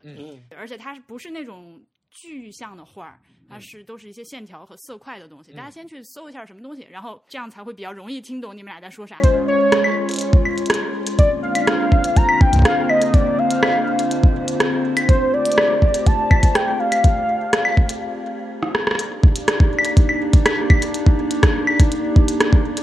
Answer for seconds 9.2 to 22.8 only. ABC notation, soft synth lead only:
X:1
M:4/4
L:1/8
Q:1/4=123
K:Eblyd
V:1 name="Soft synth lead"
c _d4 z3 | d f3 b g f e | d f4 z3 | c d3 a2 g f- |
f6 z2 | z8 | z8 |]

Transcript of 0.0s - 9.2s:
嗯，而且它是不是那种具象的画儿？它是都是一些线条和色块的东西。大家先去搜一下什么东西，然后这样才会比较容易听懂你们俩在说啥。